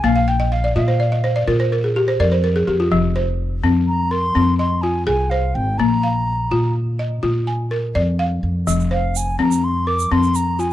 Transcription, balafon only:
Already playing: C5
0.04 A#3 G#5
0.16 F5
0.28 G5
0.40 D#5
0.52 F5
0.64 D5
0.76 F4 D#5
0.88 C5
1.00 D5
1.12 D#5
1.24 C5
1.36 D5
1.48 F4 A#4
1.60 C5
1.72 A#4
1.84 G#4
1.96 G4
2.08 C5
2.20 A#4 D5
2.32 C5
2.44 A#4
2.56 G#4
2.67 G4
2.80 F4
2.92 F3
3.16 C5
3.64 C4
4.11 A#4
4.35 C4
4.59 D#5
4.83 F4
5.07 G#4
5.31 C5
5.80 A#3
6.03 F5
6.51 F4
6.99 D#5
7.23 F4
7.47 G#5
7.71 A#4
7.95 D5
8.19 F5
8.67 F3
8.91 C5
9.39 C4
9.87 A#4
10.12 C4
10.59 F4

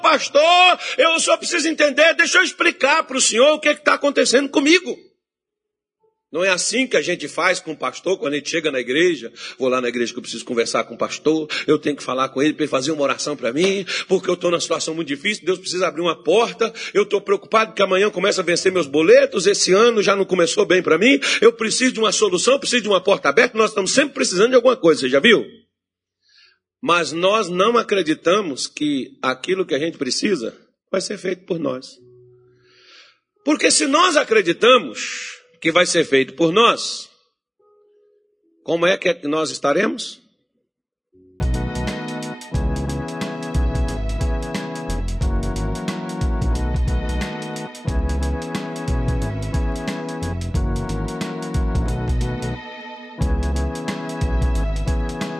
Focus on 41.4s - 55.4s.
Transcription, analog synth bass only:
Already playing: B1
41.75 B1
42.55 C#2
43.55 B1
43.88 G#1
44.88 F1
45.21 F#1
45.55 G#1
46.42 A#1
46.55 B1
47.09 B1
47.88 C#2
48.88 B1
49.22 G#1
50.22 F1
50.55 F#1
50.88 G#1
51.75 A#1
51.88 B1
52.42 B1
53.21 C#2
54.22 B1
54.55 G#1

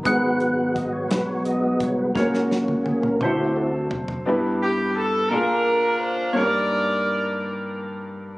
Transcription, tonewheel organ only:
0.06 G#3 B3 F#4 F#5
0.40 F#5
0.75 D#5
0.93 C#5
1.08 B4
1.26 C#5
1.45 D#5
1.64 D#5
1.83 C#5
1.99 B4
2.15 A#3 C#4 F#4 A#4
2.48 F#4
2.84 G#4
3.02 A#4
3.22 C4 E4 F#4 C5
3.56 A4

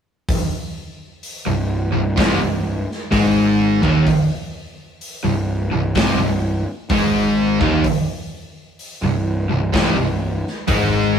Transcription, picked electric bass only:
1.47 C1
1.93 C1
2.18 C1
2.41 C1
3.13 G#1
3.83 D#1
5.24 C1
5.71 C1
5.96 C1
6.19 C1
6.90 G#1
7.61 D#1
9.02 C1
9.50 C1
9.74 C1
9.97 C1
10.68 G#1

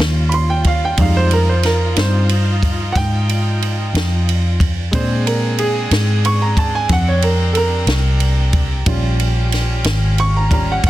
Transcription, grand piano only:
0.29 B5
0.34 C6
0.50 G5
0.67 F5
0.85 G5
0.98 G3 G#3 D#4 F5
1.17 C5
1.33 A#4
1.49 C5
1.66 A#4
1.96 G3 C4 D#4 C5
2.92 F#5
2.97 G5
4.91 G#3 C4 D4 C5
5.27 A#4
5.59 G#4
6.26 C#6
6.42 A#5
6.58 A5
6.75 G#5
6.93 F#5
7.08 C#5
7.24 A#4
7.53 A4
7.57 A#4
8.86 G3 C#4 F4
10.20 C#6
10.37 A#5
10.51 G3 C#4 F4 A#5
10.72 F#5

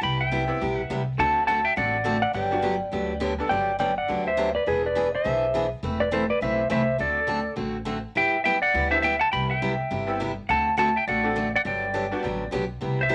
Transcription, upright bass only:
0.02 C2
0.61 B1
0.90 C2
1.18 D2
1.77 A1
2.34 G1
2.93 D2
3.51 G1
4.09 D2
4.68 E1
5.25 B1
5.83 E1
6.41 B1
6.71 C2
7.00 D2
7.58 A1
8.16 G1
8.74 D2
9.33 C2
9.91 G1
10.49 D2
11.07 A1
11.65 G1
12.25 A1
12.53 B1
12.82 C2
13.11 E2

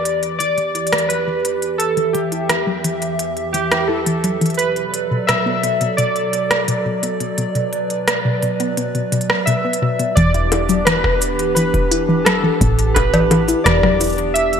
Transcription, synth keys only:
Already playing: D5
0.39 D5
1.09 B4
1.78 A4
2.13 G4
3.53 G4
3.88 A4
4.57 B4
5.27 E5
5.97 D5
9.46 E5
10.15 D5
10.85 B4
11.55 B4
12.25 A4
12.94 B4
13.64 D5
14.34 E5

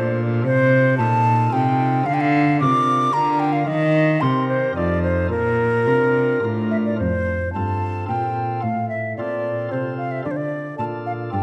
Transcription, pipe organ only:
Already playing: A#2 D4 F4 A4
0.44 C3
1.00 A#2 D#4 F4 A4
1.53 C3 D#4 F4 A4
2.08 D3
2.61 C3 D4 F4 A#4
3.15 D3 D4 F4 A#4
3.68 D#3
4.21 C3 C4 G4 A#4
4.76 F2 D#4 F4 A4
5.30 A#2
5.87 C3 D4 F4 A#4
6.43 A2 D4 F4 A#4
7.00 F2
7.55 G2 C4 F4 A4
8.09 A#2 C4 F4 A4
8.65 A2
9.18 A#2 C4 F4 A4
9.72 C3 C4 F4 A4
10.26 D3
10.79 A#2 D4 F4 A4
11.33 G2 D4 F4 A4

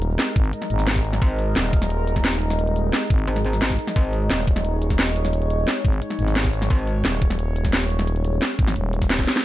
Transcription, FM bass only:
Already playing: D#1
0.36 G#1
0.70 G#1
1.56 D#1
3.10 G#1
4.30 D#1
5.85 G#1
6.19 G#1
7.05 D#1
8.59 G#1
8.76 D#1

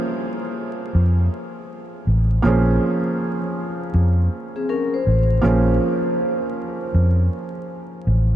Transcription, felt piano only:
Already playing: F3 A#3 C#4 G#4 C5
2.42 F3 A#3 C#4
2.47 G#4 C5
5.42 F3 A#3 C#4 G#4
5.47 C5

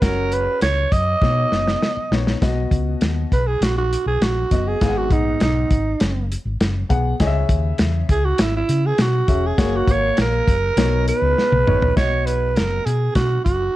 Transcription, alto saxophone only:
0.02 A#4
0.33 B4
0.62 C#5
0.92 D#5
3.33 B4
3.47 G#4
3.63 F#4
3.78 F#4
4.07 G#4
4.23 F#4
4.68 G#4
4.97 F#4
5.13 D#4
5.43 D#4
8.11 G#4
8.25 F#4
8.42 E4
8.56 E4
8.86 G#4
9.01 F#4
9.46 G#4
9.76 F#4
9.92 C#5
10.21 A#4
11.09 B4
11.97 C#5
12.26 B4
12.56 A#4
12.86 G#4
13.15 F#4
13.45 F#4

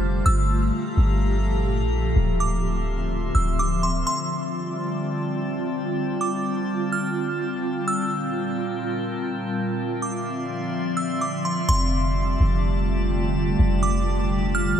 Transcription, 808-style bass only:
Already playing: F1
0.26 G1
0.97 G1
1.81 A#1
2.16 D1
3.35 D1
11.69 F1
12.40 F1
13.59 F1

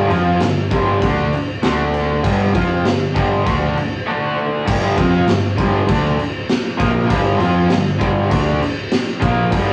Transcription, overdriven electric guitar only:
0.09 F3 C4 F4
0.40 G2 D3
0.71 G2 D3 G3
1.02 D3 A3 D4
1.33 muted overdriven electric guitar stroke
1.63 D3 A3 D4
2.22 G2 D3 G3
2.52 F3 C4 F4
2.85 G2 D3
3.14 G2 D3 G3
3.44 D3 A3 D4
3.77 muted overdriven electric guitar stroke
4.06 D3 A3 D4
4.65 G2 D3 G3
4.96 F3 C4 F4
5.26 G2 D3
5.56 G2 D3 G3
5.85 D3 A3 D4
6.17 muted overdriven electric guitar stroke
6.78 A#2 F3 A#3
7.06 G2 D3 G3
7.38 F3 C4 F4
7.68 G2 D3
7.99 G2 D3 G3
8.29 D3 A3 D4
8.62 muted overdriven electric guitar stroke
9.21 A#2 F3 A#3
9.51 G2 D3 G3

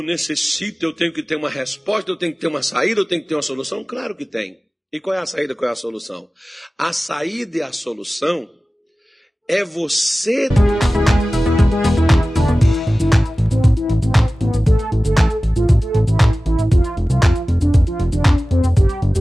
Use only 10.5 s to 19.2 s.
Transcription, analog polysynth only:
10.56 G#3 G#4
10.95 G#3 G#4
11.46 E3 E4
11.72 G#3 G#4
11.97 E3 E4
12.36 D3 D4
12.61 E4
13.00 E4
13.51 C4
13.77 E4
14.02 C4
14.41 B3
14.66 A4
15.05 A4
15.56 F4
15.82 A4
16.07 E4
16.46 E4
16.72 F4
17.10 F4
17.61 D4
17.87 F4
18.13 D4
18.51 C4
18.77 G4
19.15 G4

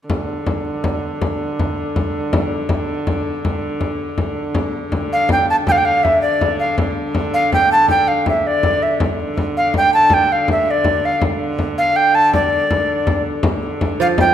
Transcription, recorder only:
5.13 F5
5.32 G5
5.50 A5
5.68 F5 G5
5.78 G5
5.85 F5
6.03 E5
6.22 D5
6.59 F5
7.34 F5
7.53 G5
7.72 A5
7.90 G5
8.08 F5
8.29 E5
8.47 D5
8.83 E5
9.57 F5
9.77 G5
9.94 A5
10.14 G5
10.32 F5
10.52 E5
10.71 D5
11.05 F5
11.78 F5
11.96 G5
12.15 A5
12.35 D5
14.01 F5
14.20 G5

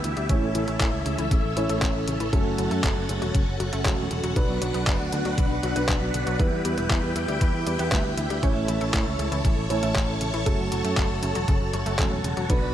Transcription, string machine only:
Already playing: B3 E4 G4 E5
0.30 C#4 A4
2.33 F#4 F#5
4.36 D4 B4
6.39 E4 G4 G5
8.43 A4 C#5 A5
10.47 F#4
12.50 B4 D5 B5

